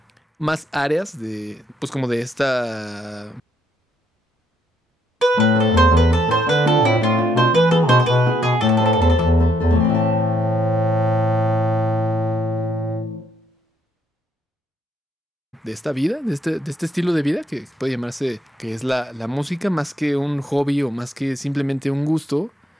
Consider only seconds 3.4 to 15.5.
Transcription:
5.21 5.38 B4 medium
5.37 5.75 A2 medium
5.37 5.74 A3 medium
5.37 5.57 B4 medium
5.55 5.73 A4 soft
5.55 5.73 B4 soft
5.55 5.73 C5 soft
5.60 5.77 A4 medium
5.74 5.86 E2 medium
5.74 6.04 A4 soft
5.74 6.04 B4 soft
5.74 6.04 C5 soft
5.74 5.93 C5 medium
5.90 6.15 E2 medium
5.90 6.27 E3 medium
5.97 6.12 B4 medium
6.10 6.27 A4 soft
6.10 6.31 A4 medium
6.10 6.28 B4 soft
6.10 6.27 C5 soft
6.28 6.40 A2 medium
6.28 6.42 A4 soft
6.28 6.43 B4 soft
6.28 6.43 C5 soft
6.28 6.48 C5 medium
6.46 6.84 D3 medium
6.46 6.82 D3 medium
6.46 6.65 B4 medium
6.66 6.82 C4 soft
6.66 6.82 D4 soft
6.66 6.82 F4 soft
6.66 6.84 A4 medium
6.83 6.94 A2 medium
6.83 7.12 C4 soft
6.83 7.12 D4 soft
6.83 7.02 E4 medium
6.83 7.12 F4 soft
6.99 7.23 A2 medium
6.99 7.36 A3 soft
7.03 7.39 F4 medium
7.18 7.35 C4 soft
7.18 7.35 D4 soft
7.18 7.36 F4 soft
7.34 7.46 B2 medium
7.34 7.50 C4 soft
7.34 7.50 D4 soft
7.34 7.51 F4 soft
7.34 7.53 C5 medium
7.54 7.89 E3 medium
7.54 7.71 B4 medium
7.71 7.87 B3 soft
7.71 7.88 E4 soft
7.71 7.88 G#4 soft
7.71 7.76 A4 medium
7.88 8.00 B2 medium
7.88 8.18 B3 soft
7.88 8.18 E4 soft
7.88 8.18 G#4 soft
7.88 7.99 C5 medium
8.00 8.06 C5 medium
8.05 8.42 B2 soft
8.05 8.30 B2 medium
8.05 8.41 B4 medium
8.26 8.41 B3 soft
8.26 8.42 E4 soft
8.26 8.42 G#4 medium
8.42 8.54 B2 medium
8.42 8.58 B3 soft
8.42 8.58 E4 soft
8.42 8.60 G#4 medium
8.42 8.58 G#4 soft
8.61 9.02 A2 medium
8.61 8.80 A3 medium
8.61 8.68 A4 medium
8.69 8.76 A4 medium
8.77 8.84 A4 medium
8.77 8.98 A4 soft
8.77 8.99 B4 soft
8.77 9.00 C5 soft
8.86 8.92 A4 medium
8.93 9.00 A4 medium
9.00 9.13 E2 medium
9.00 9.33 A4 soft
9.00 9.09 A4 medium
9.00 9.34 B4 soft
9.00 9.34 C5 soft
9.10 9.18 A4 medium
9.18 9.47 E2 medium
9.18 9.60 E3 medium
9.18 9.28 A4 soft
9.40 9.59 A4 soft
9.40 9.60 B4 soft
9.40 9.60 C5 soft
9.60 9.75 E2 medium
9.60 9.78 A4 soft
9.60 9.79 B4 soft
9.60 9.79 C5 soft
9.71 13.14 A2 medium
9.75 13.19 E3 soft
9.80 13.11 A2 medium
9.80 13.24 C4 soft
9.84 13.28 B4 soft
9.89 13.33 E5 soft
9.95 13.38 A5 soft

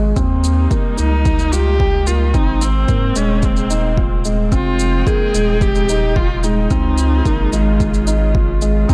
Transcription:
0.00 0.14 G#1 medium
0.00 0.14 C#3 medium
0.00 0.12 F3 medium
0.00 0.13 G#3 medium
0.00 0.15 G#3 medium
0.16 0.68 D#2 medium
0.16 2.33 G3 medium
0.16 2.32 A#3 medium
0.16 0.65 C4 medium
0.16 2.32 D#4 medium
0.16 kick medium
0.16 shaker soft
0.44 shaker medium
0.71 0.95 A#3 medium
0.71 kick medium
0.71 shaker soft
0.98 2.36 C#2 medium
0.98 1.46 A#3 medium
0.98 1.54 D#4 medium
0.98 shaker medium
1.25 kick loud
1.25 shaker soft
1.39 shaker soft
1.52 1.77 F4 medium
1.52 2.08 G4 loud
1.52 shaker medium
1.80 2.04 G4 medium
1.80 kick medium
2.07 2.31 A#3 medium
2.07 2.36 F4 medium
2.07 shaker medium
2.34 2.85 G#1 medium
2.34 4.51 G#3 medium
2.34 4.51 A#3 medium
2.34 2.83 C4 medium
2.34 4.50 C4 medium
2.34 2.63 D#4 medium
2.34 kick medium
2.34 shaker soft
2.61 3.18 C4 medium
2.61 shaker medium
2.88 3.12 G#2 medium
2.88 3.13 A#3 medium
2.88 kick medium
2.88 shaker soft
3.16 4.49 D#1 medium
3.16 3.65 G#3 medium
3.16 3.46 C#4 medium
3.16 shaker medium
3.42 3.99 C4 medium
3.42 kick medium
3.42 shaker soft
3.56 shaker soft
3.70 3.95 D#4 medium
3.70 shaker medium
3.97 4.22 F4 medium
3.97 kick medium
4.25 4.50 G#3 medium
4.25 shaker medium
4.51 5.03 F1 medium
4.51 6.68 F3 medium
4.51 6.68 G#3 medium
4.51 6.68 C4 medium
4.51 5.01 C4 medium
4.51 6.68 D#4 medium
4.51 5.08 F4 medium
4.51 6.68 G5 medium
4.51 kick medium
4.51 shaker soft
4.79 shaker medium
5.06 5.31 A#3 medium
5.06 5.63 G#4 medium
5.06 kick medium
5.06 shaker soft
5.35 6.67 D#1 medium
5.35 5.83 G#3 medium
5.35 shaker medium
5.61 6.18 G4 medium
5.61 kick medium
5.61 shaker soft
5.75 shaker soft
5.89 6.14 D#4 medium
5.89 shaker medium
6.16 6.45 F4 medium
6.16 6.41 F4 medium
6.16 kick medium
6.44 6.68 G#3 medium
6.44 8.07 D#4 medium
6.44 shaker medium
6.70 7.22 C#2 medium
6.70 8.86 C#3 medium
6.70 8.86 G#3 medium
6.70 7.19 C4 medium
6.70 8.86 F4 medium
6.70 kick medium
6.70 shaker soft
6.98 shaker medium
7.25 7.48 G#1 medium
7.25 7.50 A#3 medium
7.25 kick medium
7.25 shaker soft
7.53 8.86 G#1 medium
7.53 8.01 G#3 medium
7.53 shaker medium
7.80 kick medium
7.80 shaker soft
7.94 shaker soft
8.07 8.31 D#4 medium
8.07 shaker medium
8.35 8.59 F4 medium
8.35 kick medium
8.62 8.86 G#3 medium
8.62 shaker medium
8.89 8.93 D#2 medium
8.89 8.93 G3 medium
8.89 8.93 A#3 medium
8.89 8.93 C4 medium
8.89 8.93 D#4 medium
8.89 kick medium
8.89 shaker soft

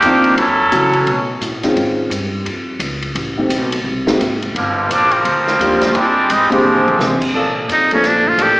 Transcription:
0.00 0.37 F2 loud
0.00 0.35 D#3 medium
0.00 0.39 D#3 medium
0.00 0.35 A#3 medium
0.00 0.39 A#3 medium
0.00 0.35 D4 medium
0.00 0.35 G4 loud
0.00 hi-hat pedal medium
0.00 ride medium
0.04 0.39 C4 medium
0.04 0.39 D4 medium
0.04 0.39 F4 medium
0.24 ride soft
0.38 0.71 F#2 medium
0.38 1.39 F#3 medium
0.38 1.39 C#4 medium
0.38 1.04 E4 medium
0.38 1.39 A4 loud
0.38 ride medium
0.72 1.06 C#3 medium
0.72 1.07 E3 medium
0.72 1.07 F#3 soft
0.72 1.07 A3 soft
0.72 1.08 C#4 soft
0.72 1.08 F#4 medium
0.72 hi-hat pedal medium
0.72 ride medium
0.93 ride soft
1.07 1.40 B2 medium
1.07 ride medium
1.41 1.75 A2 medium
1.41 hi-hat pedal medium
1.41 ride medium
1.63 2.10 D#3 medium
1.63 2.10 G#3 medium
1.63 2.10 C4 medium
1.63 2.10 C#4 medium
1.63 2.10 F4 medium
1.63 snare soft
1.63 ride soft
1.75 2.09 G#2 medium
1.75 ride medium
2.10 2.45 G2 medium
2.10 hi-hat pedal medium
2.10 ride medium
2.45 2.79 F2 medium
2.45 ride medium
2.79 3.14 C#2 medium
2.79 hi-hat pedal medium
2.79 ride medium
3.02 ride soft
3.15 3.49 A1 medium
3.15 ride medium
3.37 3.50 D#3 medium
3.37 3.50 G3 medium
3.37 3.50 A3 medium
3.37 3.50 C4 medium
3.37 3.51 G4 medium
3.49 3.83 B1 medium
3.49 hi-hat pedal medium
3.49 ride medium
3.72 ride medium
3.84 4.18 C2 medium
4.07 4.19 D#3 medium
4.07 4.19 G#3 medium
4.07 4.20 A#3 medium
4.07 4.19 C4 medium
4.07 4.20 F#4 medium
4.07 snare medium
4.19 4.54 G#1 medium
4.19 hi-hat pedal medium
4.19 ride medium
4.42 ride soft
4.55 4.88 G1 medium
4.55 4.88 D3 medium
4.55 4.88 F3 medium
4.55 4.88 G3 medium
4.55 4.88 A#3 medium
4.55 ride medium
4.89 5.23 A#1 medium
4.89 5.11 F3 medium
4.89 5.11 G3 medium
4.89 5.11 A#3 medium
4.89 5.13 D4 medium
4.89 hi-hat pedal medium
4.89 ride medium
5.11 5.95 F3 medium
5.11 5.94 G3 medium
5.11 5.95 A#3 medium
5.11 5.94 C4 medium
5.11 ride soft
5.25 5.59 D2 medium
5.25 ride medium
5.47 snare soft
5.59 5.93 D#2 loud
5.59 5.95 F3 medium
5.59 5.95 G3 medium
5.59 5.95 A#3 medium
5.59 5.96 D4 medium
5.59 5.95 G4 medium
5.59 hi-hat pedal medium
5.59 ride medium
5.81 snare soft
5.81 ride medium
5.95 6.28 F2 medium
5.95 6.30 G3 medium
5.95 6.30 G#3 medium
5.95 6.30 C4 medium
5.95 6.30 D4 loud
5.95 ride medium
6.30 6.50 G#2 medium
6.30 6.52 G3 medium
6.30 6.52 G#3 medium
6.30 6.51 C4 medium
6.30 6.53 D#4 loud
6.30 hi-hat pedal medium
6.30 ride medium
6.50 6.96 D3 medium
6.50 7.17 F3 medium
6.50 6.96 G#3 medium
6.50 7.18 G#3 medium
6.50 6.96 A#3 medium
6.50 6.96 C4 medium
6.50 7.17 C4 medium
6.50 7.18 D4 medium
6.50 6.96 G4 medium
6.50 muted upright bass stroke soft
6.50 ride soft
6.64 6.98 A#2 medium
6.64 high tom medium
6.77 high tom medium
6.88 high tom medium
6.99 7.33 C3 medium
6.99 snare medium
6.99 hi-hat pedal medium
7.21 kick medium
7.21 crash medium
7.34 7.68 A#2 medium
7.34 7.86 F3 medium
7.34 7.86 A#3 medium
7.34 7.86 D4 medium
7.34 7.86 A4 medium
7.68 8.02 F2 medium
7.68 7.91 D#4 medium
7.68 hi-hat pedal soft
7.68 ride medium
7.91 8.36 F3 medium
7.91 8.36 A3 medium
7.91 8.37 A#3 medium
7.91 8.08 C#4 medium
7.91 8.37 D4 medium
7.91 8.37 A4 medium
7.91 ride soft
8.04 8.37 A#1 medium
8.04 8.30 D4 medium
8.04 snare soft
8.04 ride medium
8.25 8.44 F4 medium
8.25 kick medium
8.38 8.60 A1 medium
8.38 8.60 F3 medium
8.38 8.60 A#3 medium
8.38 8.60 D4 medium
8.38 8.60 A4 medium
8.38 hi-hat pedal medium
8.38 ride medium
8.42 8.60 G4 medium

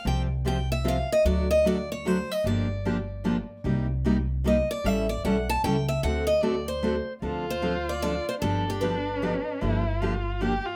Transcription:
0.05 1.01 C2 medium
0.05 0.26 C3 medium
0.05 0.26 F3 medium
0.05 0.27 C4 medium
0.05 0.27 F4 medium
0.05 0.27 G4 medium
0.05 0.22 G5 medium
0.45 0.56 C3 medium
0.45 0.56 F3 medium
0.45 0.57 C4 medium
0.45 0.57 F4 medium
0.45 0.57 G4 medium
0.45 0.70 G5 medium
0.72 0.85 E5 loud
0.84 0.96 C3 loud
0.84 0.96 F3 medium
0.84 0.96 C4 loud
0.84 0.96 F4 loud
0.84 0.96 G4 medium
0.88 1.11 F5 loud
1.12 1.25 D#5 loud
1.25 2.21 D2 medium
1.25 1.46 D3 medium
1.25 1.46 F#3 medium
1.25 1.46 A3 medium
1.25 1.47 D4 medium
1.25 1.47 F#4 medium
1.25 1.49 D5 medium
1.51 1.65 D#5 loud
1.65 1.76 D3 medium
1.65 1.76 F#3 medium
1.65 1.76 A3 medium
1.65 1.77 D4 medium
1.65 1.77 F#4 medium
1.65 1.90 D5 medium
1.92 2.07 C#5 medium
2.05 2.16 D3 medium
2.05 2.17 F#3 medium
2.05 2.16 A3 medium
2.05 2.17 D4 medium
2.05 2.17 F#4 medium
2.05 2.31 C5 medium
2.31 2.45 D#5 loud
2.44 3.40 G1 medium
2.44 2.66 D3 medium
2.44 2.66 F3 medium
2.44 2.66 A#3 medium
2.44 2.67 D4 medium
2.44 2.67 G4 medium
2.44 3.62 D5 medium
2.85 2.96 D3 medium
2.85 2.96 F3 medium
2.85 2.96 A#3 medium
2.85 2.97 D4 medium
2.85 2.97 G4 medium
3.24 3.36 D3 medium
3.24 3.36 F3 medium
3.24 3.36 A#3 loud
3.24 3.36 D4 medium
3.24 3.36 G4 loud
3.64 4.60 C2 medium
3.64 3.86 C3 medium
3.64 3.86 G3 medium
3.64 3.86 A#3 medium
3.64 3.86 D#4 medium
3.64 3.86 G4 medium
4.05 4.16 C3 medium
4.05 4.16 G3 medium
4.05 4.16 A#3 loud
4.05 4.16 D#4 loud
4.05 4.16 G4 medium
4.44 4.55 C3 medium
4.44 4.56 G3 medium
4.44 4.56 A#3 medium
4.44 4.56 D#4 loud
4.44 4.56 G4 loud
4.44 4.70 D#5 medium
4.71 4.86 D5 loud
4.84 5.16 A1 medium
4.84 5.05 E3 medium
4.84 5.05 G3 medium
4.84 5.06 C#4 medium
4.84 5.06 E4 medium
4.84 5.06 A4 medium
4.84 5.09 E5 loud
5.09 5.24 D5 loud
5.24 5.58 B1 medium
5.24 5.35 E3 medium
5.24 5.36 G3 medium
5.24 5.36 C#4 loud
5.24 5.36 E4 loud
5.24 5.36 A4 medium
5.24 5.48 F#5 medium
5.49 5.64 A5 loud
5.64 5.98 C#2 medium
5.64 5.75 E3 medium
5.64 5.76 G3 medium
5.64 5.76 C#4 medium
5.64 5.76 E4 loud
5.64 5.76 A4 loud
5.64 5.88 G5 loud
5.88 6.03 E5 loud
6.03 6.99 D2 medium
6.03 6.25 D3 medium
6.03 6.25 A3 medium
6.03 6.25 C4 medium
6.03 6.25 F#4 medium
6.03 6.25 A4 medium
6.03 6.26 F#5 medium
6.27 6.42 D#5 loud
6.42 6.54 D3 medium
6.42 6.54 A3 loud
6.42 6.54 C4 medium
6.42 6.54 F#4 loud
6.42 6.54 A4 loud
6.42 6.67 D5 medium
6.68 7.12 C5 loud
6.83 6.94 D3 medium
6.83 6.94 A3 loud
6.83 6.95 C4 loud
6.83 6.95 F#4 medium
6.83 6.95 A4 loud
7.22 8.18 D2 medium
7.22 7.44 D3 medium
7.22 7.44 F3 medium
7.22 7.44 C4 medium
7.22 7.44 D4 medium
7.22 8.38 F4 medium
7.22 7.44 A4 medium
7.50 7.91 C5 medium
7.62 7.74 D3 medium
7.62 7.74 F3 medium
7.62 7.74 C4 medium
7.62 7.74 D4 medium
7.62 7.74 A4 medium
7.89 8.01 D5 medium
8.02 8.14 D3 medium
8.02 8.14 F3 medium
8.02 8.14 C4 medium
8.02 8.14 D4 medium
8.02 8.14 A4 medium
8.02 8.25 D5 medium
8.29 8.34 C5 medium
8.41 9.38 G1 medium
8.41 8.63 D3 medium
8.41 8.64 F3 medium
8.41 8.64 B3 medium
8.41 9.62 D4 medium
8.41 8.64 D4 medium
8.41 8.64 G4 medium
8.41 8.69 A4 medium
8.70 8.83 G4 medium
8.81 8.93 D3 medium
8.81 8.93 F3 medium
8.81 8.94 B3 medium
8.81 8.94 D4 medium
8.81 8.94 G4 medium
8.81 9.42 B4 medium
9.22 9.33 D3 medium
9.22 9.33 F3 medium
9.22 9.34 B3 medium
9.22 9.34 D4 medium
9.22 9.34 G4 medium
9.61 10.58 G1 medium
9.61 9.83 D3 medium
9.61 9.83 F3 medium
9.61 9.83 A#3 medium
9.61 9.83 D4 medium
9.61 10.02 E4 medium
9.61 9.83 G4 medium
10.01 10.13 D3 medium
10.01 10.13 F3 medium
10.01 10.13 A#3 medium
10.01 10.13 D4 medium
10.01 10.43 F4 medium
10.01 10.14 G4 medium
10.41 10.52 D3 medium
10.41 10.52 F3 medium
10.41 10.53 A#3 medium
10.41 10.53 D4 medium
10.41 10.67 G4 medium
10.41 10.53 G4 medium
10.66 10.75 F4 medium

